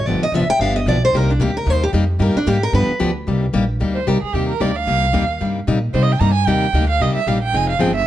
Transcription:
0.06 upright bass G1, steel-string acoustic guitar D3 F3 B3 D4 G4 D5
0.21 steel-string acoustic guitar D#5, muted upright bass stroke
0.32 upright bass F1, steel-string acoustic guitar D3 F3 B3 D4 G4 E5
0.48 steel-string acoustic guitar G5, muted upright bass stroke
0.59 upright bass G1, steel-string acoustic guitar D3 F3 B3 D4 G4 F5
0.76 steel-string acoustic guitar D#5
0.86 upright bass B1, steel-string acoustic guitar D3 F3 B3 D4 G4 D5
1.05 steel-string acoustic guitar C5
1.13 upright bass C2, steel-string acoustic guitar C3 G3 A#3 D#4 G4 A#4
1.30 steel-string acoustic guitar D4
1.40 upright bass D2, steel-string acoustic guitar C3 G3 A#3 D#4 G4
1.57 steel-string acoustic guitar A#4
1.66 upright bass D#2, steel-string acoustic guitar C3 G3 A#3 D#4 G4
1.70 steel-string acoustic guitar C5
1.84 steel-string acoustic guitar G4
1.93 upright bass F2, steel-string acoustic guitar C3 G3 A#3 D#4 G4
2.19 upright bass G2, steel-string acoustic guitar C3 G3 A#3 D#4 G4 A#4
2.35 steel-string acoustic guitar D4, muted upright bass stroke
2.46 upright bass G#2, steel-string acoustic guitar C3 G3 A#3 D#4 G4
2.63 steel-string acoustic guitar A#4
2.73 upright bass G2, steel-string acoustic guitar D3 F3 B3 D4 G4 B4
2.99 upright bass D2, steel-string acoustic guitar D3 F3 B3 D4 G4
3.27 upright bass C2, steel-string acoustic guitar C3 G3 A#3 D#4 G4
3.53 upright bass A#1, steel-string acoustic guitar C3 G3 A#3 D#4 G4
3.80 upright bass D2, steel-string acoustic guitar C3 G3 A#3 D#4 G4
3.94 violin C5
4.07 upright bass C2, steel-string acoustic guitar C3 G3 A#3 D#4 G4, violin A#4
4.22 violin G#4, muted upright bass stroke
4.33 upright bass D#2, steel-string acoustic guitar C3 G3 A#3 D#4 G4, violin G4
4.49 violin A#4
4.60 upright bass D2, steel-string acoustic guitar C3 G3 A#3 D#4 G4, violin D5
4.75 violin F5
4.87 upright bass C2, steel-string acoustic guitar C3 G3 A#3 D#4 G4
5.13 upright bass D#2, steel-string acoustic guitar C3 G3 A#3 D#4 G4
5.41 upright bass G2, steel-string acoustic guitar C3 G3 A#3 D#4 G4
5.67 upright bass A#2, steel-string acoustic guitar C3 G3 A#3 D#4 G4
5.93 upright bass C3, steel-string acoustic guitar C3 G3 A#3 D#4 G4, violin C5
6.03 violin D#5
6.12 violin G5
6.20 upright bass G2, steel-string acoustic guitar C3 G3 A#3 D#4 G4, violin A#5
6.34 violin G#5
6.47 upright bass D#2, steel-string acoustic guitar C3 G3 A#3 D#4 G4, violin G5
6.73 upright bass D2, steel-string acoustic guitar C3 G3 A#3 D#4 G4
6.89 violin F5
7.00 upright bass C2, steel-string acoustic guitar C3 G3 A#3 D#4 G4, violin D#5
7.15 violin E5
7.26 upright bass A#1, steel-string acoustic guitar C3 G3 A#3 D#4 G4, violin F5
7.43 violin G5
7.53 upright bass F1, steel-string acoustic guitar F3 C4 D#4 G#4, violin G#5
7.69 violin F5
7.79 upright bass G1, steel-string acoustic guitar F3 C4 D#4 G#4, violin G5
7.95 violin E5

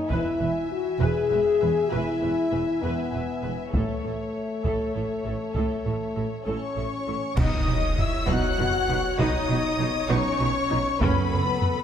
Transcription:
0.10 double bass section E1, cello section E2, french horn section E4, viola section B4, violin section E5 G#5, taiko
0.40 double bass section E1, cello section E2, viola section B4
0.71 french horn section F#4
1.00 double bass section E1, cello section E2, french horn section G#4, viola section B4
1.31 double bass section E1, cello section E2, viola section B4
1.61 double bass section E1, cello section E2, viola section B4
1.92 double bass section E1, cello section E2, french horn section E4, viola section B4
2.22 double bass section E1, cello section E2, viola section B4
2.52 double bass section E1, cello section E2, viola section B4
2.81 double bass section E1, cello section E2, french horn section B3, viola section B4
3.13 double bass section E1, cello section E2, viola section B4
3.42 double bass section E1, cello section E2, viola section B4
3.72 double bass section A1, cello section A2, french horn section A3, viola section A4, violin section C#5 E5, taiko
4.03 double bass section A1, cello section A2, viola section A4
4.64 double bass section A1, cello section A2, viola section A4, taiko
4.94 double bass section A1, cello section A2, viola section A4
5.24 double bass section A1, cello section A2, viola section A4
5.55 double bass section A1, cello section A2, viola section A4, taiko
5.85 double bass section A1, cello section A2, viola section A4
6.15 double bass section A1, cello section A2, viola section A4
6.45 double bass section A1, cello section A2, french horn section C#4, viola section A4, violin section C#5 C#6
6.76 double bass section A1, cello section A2, viola section A4
7.07 double bass section A1, cello section A2, viola section A4
7.37 double bass section B1, cello section B2, viola section D#4 C#5, french horn section D#4, violin section D#5 D#6, concert bass drum, taiko, crash, impact
7.67 double bass section B1, cello section B2, viola section D#4
7.98 french horn section E4, violin section E5 E6, taiko low
8.27 double bass section B1, cello section B2, viola section D#4, french horn section F#4, violin section F#5 F#6, taiko
8.58 double bass section B1, cello section B2, viola section D#4, taiko low
8.88 double bass section B1, cello section B2, viola section D#4
9.19 double bass section B1, cello section B2, french horn section D#4, viola section D#4, violin section D#5 D#6, taiko
9.48 double bass section B1, cello section B2, viola section D#4
9.79 double bass section B1, cello section B2, viola section D#4
10.09 double bass section B1, cello section B2, french horn section C#4, viola section D#4, violin section C#5 C#6
10.40 double bass section B1, cello section B2, viola section D#4
10.70 double bass section B1, cello section B2, viola section D#4
11.00 double bass section F#1, cello section F#2, timpani F#2, french horn section B3, viola section C#4 A4, violin section B4 B5, taiko
11.30 double bass section F#1, cello section F#2, viola section C#4
11.62 taiko low

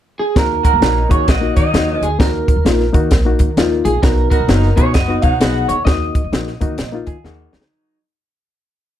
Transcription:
0.19 clean electric guitar G#4
0.36 upright bass D#2, reed electric piano A#3 D#4 F#4, clean electric guitar A#4, kick, snare, closed hi-hat
0.63 saxophone section A#3 D#4 F#4, clean electric guitar A#4, kick, closed hi-hat
0.73 upright bass D#2
0.81 upright bass A#1, saxophone section F#3 A#3 D#4, reed electric piano A#3 D#4 F#4, snare, closed hi-hat
1.09 upright bass D#3, reed electric piano A#3 D#4 F#4, saxophone section C#4 F4 G#4, clean electric guitar C#5, kick, closed hi-hat
1.27 upright bass A#1, saxophone section A#3 D#4 F#4, clean electric guitar D#5, kick, snare, closed hi-hat
1.41 reed electric piano A#3 D#4 F#4
1.56 upright bass D#3, saxophone section F#3 A#3 D#4, clean electric guitar D#5, kick, closed hi-hat
1.73 upright bass D#2, saxophone section F#3 A#3 D#4, reed electric piano A#3 D#4 F#4, snare, closed hi-hat
2.01 upright bass D2, clean electric guitar G#4, closed hi-hat
2.19 upright bass D#2, reed electric piano A#3 D#4 F#4, clean electric guitar A#4, kick, snare, closed hi-hat
2.48 kick, closed hi-hat
2.56 upright bass D#2
2.65 upright bass A#1, reed electric piano A#3 D#4 F4, snare, closed hi-hat
2.80 snare
2.93 upright bass D#3, reed electric piano A#3 D#4 F#4, kick, closed hi-hat
3.11 upright bass A#1, kick, snare, closed hi-hat
3.25 reed electric piano A#3 D#4 F#4
3.39 upright bass D#3, kick, closed hi-hat
3.57 upright bass D#2, reed electric piano A#3 D#4 F4, snare, closed hi-hat
3.85 upright bass A#1, clean electric guitar G#4, closed hi-hat
4.03 upright bass B1, reed electric piano B3 D#4 F#4, clean electric guitar A#4, kick, snare, closed hi-hat
4.30 saxophone section B3 D#4 F#4, clean electric guitar A#4, kick, closed hi-hat
4.40 upright bass B1
4.48 upright bass F#1, saxophone section F#3 B3 D#4, reed electric piano B3 D#4 F#4, snare, closed hi-hat
4.63 snare
4.76 upright bass B2, reed electric piano B3 D#4 F#4, saxophone section C#4 F4 G#4, clean electric guitar C#5, kick, closed hi-hat
4.94 upright bass F#1, saxophone section B3 D#4 F#4, clean electric guitar D#5, kick, snare, closed hi-hat
5.08 reed electric piano B3 D#4 F#4
5.22 upright bass B2, saxophone section F#3 B3 D#4, clean electric guitar F#5, kick, closed hi-hat
5.40 upright bass B1, reed electric piano B3 D#4 G#4, saxophone section B3 D#4 F#4, snare, closed hi-hat
5.69 upright bass D#2, clean electric guitar C#5, closed hi-hat
5.85 upright bass D#2, reed electric piano A#3 D#4 F#4, clean electric guitar D#5, kick, snare, closed hi-hat
6.15 kick, closed hi-hat
6.24 upright bass D#2
6.32 upright bass A#1, reed electric piano A#3 D#4 F#4, snare, closed hi-hat
6.47 snare
6.61 upright bass D#3, reed electric piano A#3 D#4 F#4, kick, closed hi-hat
6.78 upright bass A#1, snare, closed hi-hat
6.92 reed electric piano A#3 D#4 F4
7.07 upright bass D#3, clean electric guitar G#4, kick, closed hi-hat
7.24 upright bass D#2, reed electric piano A#3 D#4 G#4, clean electric guitar A#3 F#4, snare
7.53 upright bass D2, clean electric guitar F#3 D#4, snare
7.62 snare

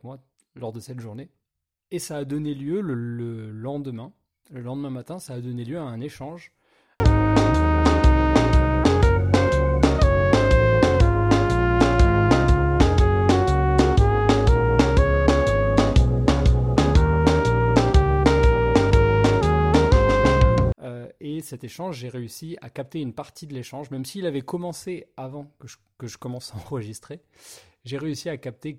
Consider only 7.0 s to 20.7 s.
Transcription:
7.04 picked electric bass G#1, grand piano G#2, tonewheel organ D#3 F#3 G#3 C4 F#5, trumpet D#4, kick, closed hi-hat
7.36 grand piano C4 F#4 G#4 D#5, snare, closed hi-hat
7.54 picked electric bass D#2, closed hi-hat
7.85 grand piano C4 F#4 G#4 D#5, snare, closed hi-hat
8.04 picked electric bass C2, kick, closed hi-hat
8.35 picked electric bass A#1, grand piano C4 F#4 G#4 D#5, snare, closed hi-hat
8.53 picked electric bass C2, kick, closed hi-hat
8.84 picked electric bass F1, grand piano C4 F#4 G#4 A#4, trumpet G#4, snare, closed hi-hat
9.02 picked electric bass F#1, tonewheel organ F3 A#3 C#4, trumpet A#4, kick, closed hi-hat
9.34 grand piano C#4 F#4 A#4 F5, trumpet C5, snare, closed hi-hat
9.52 picked electric bass C#2, closed hi-hat
9.83 grand piano C#4 F#4 A#4 D#5, snare, closed hi-hat
9.98 picked electric bass F#1, tonewheel organ D#3 A3 F#4, trumpet D#5, closed hi-hat
10.02 trumpet C#5, kick
10.33 picked electric bass G#1, grand piano C#4 F#4 A4 D#5, trumpet C5, snare, closed hi-hat
10.51 picked electric bass A1, kick, closed hi-hat
10.82 picked electric bass F1, grand piano C#4 F#4 A4 F#5, snare, closed hi-hat
11.00 picked electric bass G#1, grand piano G#2, tonewheel organ G#3 F4, trumpet F4, kick, closed hi-hat
11.31 grand piano C#4 F4 G#4 F5, snare, closed hi-hat
11.50 picked electric bass A#1, closed hi-hat
11.80 grand piano C#4 F4 G#4 C#5, snare, closed hi-hat
11.99 picked electric bass G#1, grand piano G#2, tonewheel organ G#3 C4 D#4, kick, closed hi-hat
12.31 picked electric bass C2, grand piano C4 D#4 G#4 D#5, snare, closed hi-hat
12.48 picked electric bass C#2, kick, closed hi-hat
12.80 picked electric bass F1, grand piano C4 D#4 G#4 A#4, trumpet G#4, kick, snare, closed hi-hat
12.97 picked electric bass F#1, tonewheel organ C#3 F#3 A#3 C#4 F#4, trumpet G#4, kick, closed hi-hat
13.29 grand piano A#3 F4 F#4 C#5, trumpet F#4, snare, closed hi-hat
13.47 picked electric bass C#2, closed hi-hat
13.79 grand piano A#3 F4 F#4 G#4, snare, closed hi-hat
13.97 picked electric bass G#1, grand piano G#2, tonewheel organ D#3 G#3 A#3 F#4, trumpet G#4, kick, closed hi-hat
14.29 grand piano A#3 F#4 G#4 C#5, snare, closed hi-hat
14.47 picked electric bass A#1, trumpet A#4, kick, closed hi-hat
14.79 picked electric bass C2, grand piano A#3 F#4 G#4 C#5, snare, closed hi-hat
14.97 picked electric bass C#2, grand piano C#3, tonewheel organ F3 B3 G#4, trumpet C#5, kick, closed hi-hat
15.28 grand piano B3 F4 G#4 C#5, trumpet C#5, snare, closed hi-hat
15.47 picked electric bass G#1, closed hi-hat
15.77 grand piano B3 F4 G#4 D#5, snare, closed hi-hat
15.96 picked electric bass B1, kick, closed hi-hat
16.28 picked electric bass C#2, grand piano B3 F4 G#4 C#5, snare, closed hi-hat
16.46 picked electric bass B1, kick, closed hi-hat
16.77 picked electric bass D2, grand piano B3 F4 G#4 C#5, trumpet G#4, snare, closed hi-hat
16.95 picked electric bass D#2, grand piano D#3, tonewheel organ D#3 G3 A#3 G4, trumpet A#4, kick, closed hi-hat
17.26 grand piano A#3 D#4 G4 C#5, snare, closed hi-hat
17.45 picked electric bass A#1, closed hi-hat
17.76 grand piano A#3 D#4 G4 C5, trumpet G4, snare, closed hi-hat
17.94 picked electric bass C#2, trumpet G4, kick, closed hi-hat
18.25 grand piano A#3 D#4 G4 A#4, trumpet A#4, snare, closed hi-hat
18.43 picked electric bass A#1, kick, closed hi-hat
18.75 picked electric bass G1, grand piano A#3 D#4 G4 A#4, snare, closed hi-hat
18.92 picked electric bass G#1, grand piano G#2, tonewheel organ F#3 G#3 F#4, trumpet A#4, kick, closed hi-hat
19.24 grand piano G#3 D#4 F#4 C#5, snare, closed hi-hat
19.42 picked electric bass D#2, trumpet G#4, closed hi-hat
19.73 grand piano G#3 D#4 F#4 A#4, trumpet A#4, snare, closed hi-hat
19.92 picked electric bass G#1, grand piano G#2, tonewheel organ C4, trumpet C5, kick, snare
20.09 snare
20.23 picked electric bass C2, grand piano G#3 D#4 F#4 C5, snare
20.41 picked electric bass A#1, kick, mid tom
20.58 floor tom

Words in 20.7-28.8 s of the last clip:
et cet échange, j'ai réussi à capter une partie de l'échange, même s'il avait commencé avant que je commence à enregistrer. J'ai réussi à capter